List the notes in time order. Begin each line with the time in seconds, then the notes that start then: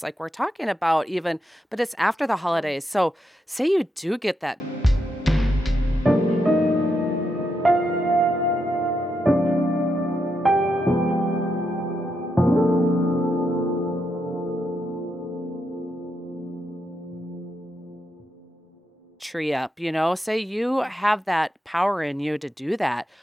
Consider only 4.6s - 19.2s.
Already playing: G3 G#3 C4 D4 C5
4.85 kick, closed hi-hat
5.26 G1, snare, closed hi-hat
5.66 E1, closed hi-hat
6.06 F3 G3 A3 A#3 D4 D5
6.45 D#4 D#5
7.65 F4 F5
9.26 F3 G#3 C4 D4 D5
10.45 G4 G5
10.87 F3 G#3 B3
12.37 F3
12.42 A#3
12.47 C4
12.51 D4
12.56 A4